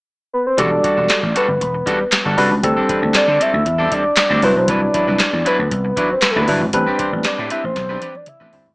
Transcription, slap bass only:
0.58 0.78 E1 loud
0.97 1.07 E1 medium
1.23 1.32 A1 medium
1.48 1.58 G1 medium
1.61 1.81 E1 medium
2.25 2.35 G1 medium
2.37 2.48 C2 medium
2.51 2.60 C#2 medium
2.63 2.74 D2 loud
3.02 3.12 D2 medium
3.14 muted slap bass stroke soft
3.28 3.37 D3 loud
3.54 3.63 D2 medium
3.66 3.86 E2 loud
4.30 4.40 D2 medium
4.43 4.53 C2 medium
4.56 4.66 B1 medium
4.68 4.88 C2 loud
5.08 5.17 C2 medium
5.33 5.42 E2 medium
5.59 5.68 D2 medium
5.71 5.91 C2 medium
6.36 6.45 D2 medium
6.48 6.58 G1 medium
6.61 6.70 G#1 medium
6.74 6.84 A1 loud
7.13 7.22 A1 medium
7.25 muted slap bass stroke soft
7.39 7.48 A2 medium
7.64 7.73 A1 medium
7.76 7.96 B1 medium
8.40 8.50 A1 medium
8.53 8.63 G1 medium
8.67 8.75 G#1 medium

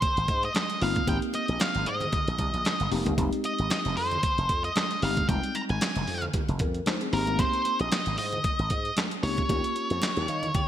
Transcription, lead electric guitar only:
0.00 0.44 C5 medium
0.45 0.83 D#5 medium
0.82 1.08 F5 medium
1.09 1.16 G5 medium
1.35 1.62 D#5 medium
1.61 1.88 F5 loud
1.87 2.88 D#5 medium
3.46 3.70 D#5 medium
3.71 3.97 D#5 medium
3.97 4.64 C5 medium
4.65 5.03 D#5 medium
5.03 5.29 F5 loud
5.29 5.56 G5 loud
5.55 5.60 A#5 loud
5.70 6.22 G#5 medium
7.13 7.40 A#4 medium
7.39 7.80 C5 medium
7.81 8.17 D#5 loud
8.18 8.93 D#5 medium
9.23 10.68 C#5 loud

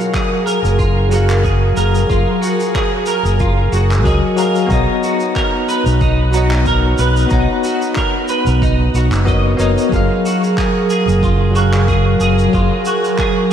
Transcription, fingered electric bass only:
0.65 1.70 F#1 medium
1.77 2.01 F#1 medium
2.10 2.22 F#1 medium
3.25 3.66 F#1 medium
3.73 4.05 F#1 medium
4.05 4.18 C#2 loud
4.71 4.83 B1 medium
5.86 6.92 B1 medium
6.99 7.23 B1 medium
7.31 7.44 B1 medium
8.47 8.87 B1 medium
8.94 9.07 B1 medium
9.12 9.52 F#1 medium
9.59 9.72 F#1 medium
9.93 10.05 F#1 medium
11.08 12.14 F#1 medium
12.20 12.44 F#1 medium
12.54 12.66 F#1 medium

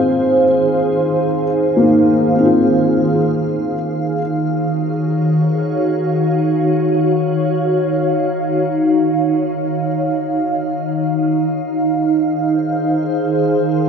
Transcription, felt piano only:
0.00 0.44 G#3 medium
0.00 1.41 A#3 soft
0.00 2.33 C4 medium
0.00 1.44 D#4 medium
0.00 1.46 F4 medium
1.77 4.15 A#3 medium
1.81 2.39 D#4 soft
2.35 4.15 C4 medium
2.40 4.17 D#4 medium
2.45 4.20 F4 soft

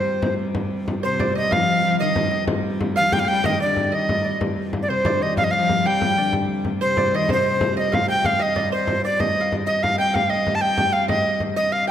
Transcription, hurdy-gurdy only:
0.00 0.53 C3 medium
0.00 0.54 G3 medium
0.53 4.41 C3 medium
0.53 4.40 G3 medium
4.40 8.25 C3 medium
4.40 8.25 G3 medium
8.25 11.91 C3 medium
8.25 11.91 G3 medium

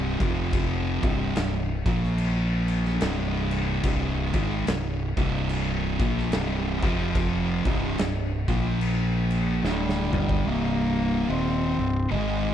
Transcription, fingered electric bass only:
0.00 0.17 C1 medium
0.20 0.99 F1 loud
1.03 1.34 C1 loud
1.36 1.83 C1 medium
1.85 2.97 A#1 loud
3.02 3.81 C1 loud
3.84 4.31 C1 loud
4.34 4.65 G#1 medium
4.67 5.14 C1 medium
5.17 5.96 C1 loud
5.99 6.30 A#1 loud
6.33 6.80 C1 medium
6.82 7.61 F1 loud
7.65 7.96 C1 loud
7.99 8.45 C1 medium
8.48 9.59 A#1 medium
9.64 10.10 D1 loud
10.13 10.44 G1 medium
10.47 11.25 C1 loud
11.29 11.75 D#1 medium
11.79 12.09 C1 medium
12.11 12.53 G#1 loud

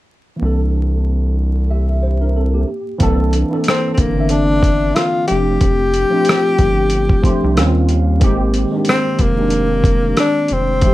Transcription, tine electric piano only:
0.36 2.62 E3 medium
0.36 1.67 A#3 medium
0.41 1.68 C4 medium
0.41 1.69 D4 soft
0.45 1.70 A4 medium
1.70 2.01 G4 soft
1.70 2.01 E5 medium
2.03 2.20 E4 soft
2.03 2.19 C5 medium
2.21 2.35 D4 soft
2.21 2.35 A#4 medium
2.36 2.53 C4 soft
2.36 2.52 A4 medium
2.54 2.85 A#3 soft
2.54 2.84 G4 medium
2.98 3.46 E3 loud
2.98 3.47 A#3 loud
2.98 3.47 C4 medium
2.98 3.48 D4 loud
3.03 3.48 A4 loud
3.49 4.11 E3 medium
3.49 4.11 A#3 medium
3.49 4.12 C4 medium
3.49 4.12 D4 medium
3.54 4.13 A4 medium
4.15 5.28 D3 medium
4.15 5.29 A#3 medium
4.15 5.28 C4 medium
4.15 5.30 D4 medium
4.20 5.31 E5 medium
5.27 6.05 F3 medium
5.27 6.06 A3 medium
5.27 6.06 C4 medium
5.31 6.07 D4 medium
5.31 6.07 G4 medium
6.10 7.17 F3 medium
6.10 7.17 A3 medium
6.10 7.18 C4 medium
6.10 7.18 D4 medium
6.14 7.19 F4 medium
7.22 7.56 F3 medium
7.22 7.56 A3 medium
7.22 7.56 C4 medium
7.22 7.57 D4 medium
7.22 7.55 C6 medium
7.27 7.58 G4 medium
7.55 8.17 D#3 medium
7.55 8.18 G3 medium
7.55 8.18 C4 medium
7.55 8.19 C#4 medium
7.55 7.87 F5 medium
7.59 8.19 F4 medium
7.90 8.20 F5 medium
8.19 8.67 D#3 loud
8.19 8.68 G#3 medium
8.19 8.69 A#3 loud
8.23 8.69 C4 medium
8.23 8.70 G4 loud
8.71 9.32 D#3 medium
8.71 9.33 G#3 medium
8.71 9.33 A#3 medium
8.71 9.34 C4 medium
8.76 9.34 D4 medium
9.36 10.58 D#3 medium
9.36 10.59 G#3 medium
9.36 10.59 A#3 medium
9.36 10.60 C4 medium
9.41 10.60 D4 medium
10.81 10.94 F3 medium
10.81 10.94 A3 medium
10.81 10.94 A#3 medium
10.81 10.94 C4 medium
10.86 10.94 G4 loud

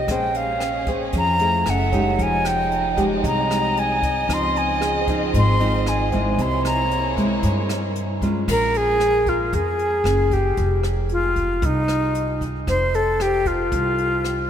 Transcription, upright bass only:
0.08 1.10 A#1 loud
1.14 1.63 F2 medium
1.66 2.19 F#1 loud
2.19 3.20 F1 loud
3.24 4.29 C2 medium
4.29 5.30 C#2 loud
5.34 6.38 G#1 loud
6.38 7.39 C2 loud
7.43 8.44 G2 medium
8.48 9.49 A#1 medium
9.53 10.02 F2 loud
10.04 10.53 F#1 medium
10.57 11.59 F1 medium
11.62 12.63 C2 loud
12.68 13.68 F1 medium
13.72 14.49 C2 loud

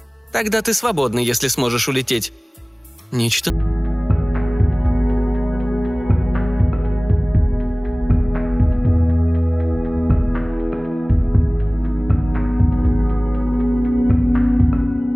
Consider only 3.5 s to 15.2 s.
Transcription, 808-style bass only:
3.50 4.07 G#1 loud
4.10 4.58 G#1 loud
4.60 4.84 G#1 loud
4.85 5.86 G#1 loud
5.85 5.99 B1 loud
5.97 6.09 G#1 loud
6.10 6.58 G#1 loud
6.60 7.08 G#1 loud
7.10 7.34 G#1 loud
7.35 7.86 E1 loud
7.85 7.99 B1 loud
7.97 8.09 E1 loud
8.10 8.49 E1 loud
8.47 8.59 G#1 loud
8.60 8.84 E1 loud
8.85 9.74 E2 loud
9.72 9.92 D#1 loud
9.91 10.09 E2 loud
10.10 10.70 E1 loud
11.10 11.34 E1 loud
11.35 12.07 G#1 loud
12.10 12.58 G#1 loud
12.60 12.84 G#1 loud
12.85 13.86 G#1 loud
13.85 13.99 B1 medium
13.97 14.09 G#1 loud
14.10 14.58 G#1 loud
14.60 14.84 G#1 loud

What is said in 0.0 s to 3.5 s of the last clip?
«Тогда ты свободна, если сможешь улететь». Нечто